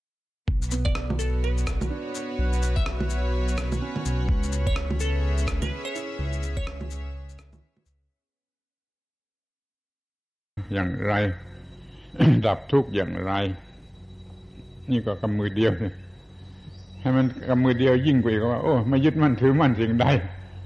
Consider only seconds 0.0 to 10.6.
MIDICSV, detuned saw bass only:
0, 0, Header, 1, 2, 480
1, 0, Start_track
1, 0, Tempo, 476190
1, 483, Time_signature, 4, 2, 24, 8
1, 10656, End_track
2, 0, Start_track
2, 0, Title_t, "Detuned saw bass"
2, 0, Program_c, 0, 39
2, 480, Note_on_c, 0, 35, 99
2, 1189, Note_off_c, 0, 35, 0
2, 1207, Note_on_c, 0, 35, 81
2, 1913, Note_off_c, 0, 35, 0
2, 2403, Note_on_c, 0, 35, 94
2, 3110, Note_off_c, 0, 35, 0
2, 3125, Note_on_c, 0, 35, 80
2, 3832, Note_off_c, 0, 35, 0
2, 4086, Note_on_c, 0, 35, 83
2, 4309, Note_off_c, 0, 35, 0
2, 4323, Note_on_c, 0, 37, 96
2, 5031, Note_off_c, 0, 37, 0
2, 5040, Note_on_c, 0, 37, 80
2, 5749, Note_off_c, 0, 37, 0
2, 6235, Note_on_c, 0, 37, 97
2, 6947, Note_off_c, 0, 37, 0
2, 6956, Note_on_c, 0, 37, 83
2, 7667, Note_off_c, 0, 37, 0
2, 7919, Note_on_c, 0, 37, 83
2, 8145, Note_off_c, 0, 37, 0
2, 10656, End_track
0, 0, End_of_file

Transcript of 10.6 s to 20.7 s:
อย่างไรดับทุกข์อย่างไรนี่ก็กำมือเดียวให้มันกำมือเดียวยิ่งกว่าอีกว่า โอ้ไม่ยึดมั่นถือมั่นสิ่งใด